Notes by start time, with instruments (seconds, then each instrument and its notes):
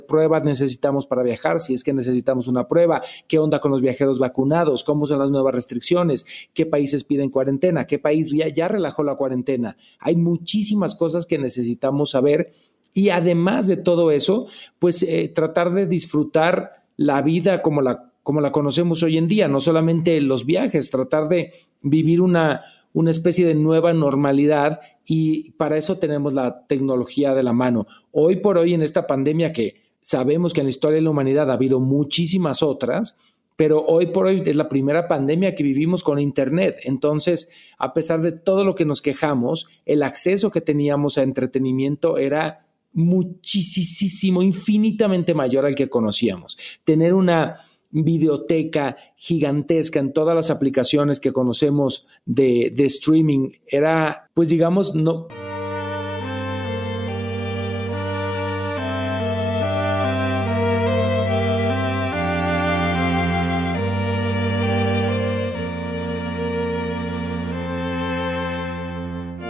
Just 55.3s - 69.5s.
55.33 cello G2, viola D4, violin A#4
55.79 violin A4
56.23 viola C4, violin C5
56.66 viola A#3
57.07 violin G4 D5
57.91 viola D4, violin A#4 D5
58.35 viola D4
58.77 cello G2, viola C4, violin A4 E5
59.20 viola A#3
59.61 viola D4, violin G4
60.04 viola C4
60.45 viola A#3, violin A#4 E5
60.86 violin C5
61.27 viola A#3, violin G4
61.70 viola C4
62.12 cello F2, viola D4, violin F5
62.94 viola C4
63.75 cello G2, viola A#3, violin A#4 D5
64.62 violin G4
65.08 violin C5
65.55 cello F2, viola A#3, violin A#4 D5
67.51 viola C4, violin A4 C5
69.41 viola A#3, cello F4, violin D5 F5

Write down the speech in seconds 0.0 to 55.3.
pruebas necesitamos para viajar, si es que necesitamos una prueba, qué onda con los viajeros vacunados, cómo son las nuevas restricciones, qué países piden cuarentena, qué país ya, ya relajó la cuarentena. Hay muchísimas cosas que necesitamos necesitamos saber. Y además de todo eso, pues eh, tratar de disfrutar la vida como la, como la conocemos hoy en día, no solamente los viajes, tratar de vivir una, una especie de nueva normalidad y para eso tenemos la tecnología de la mano. Hoy por hoy en esta pandemia que sabemos que en la historia de la humanidad ha habido muchísimas otras, pero hoy por hoy es la primera pandemia que vivimos con Internet. Entonces, a pesar de todo lo que nos quejamos, el acceso que teníamos a entretenimiento era muchísimo, infinitamente mayor al que conocíamos. Tener una videoteca gigantesca en todas las aplicaciones que conocemos de, de, streaming era, pues digamos, no,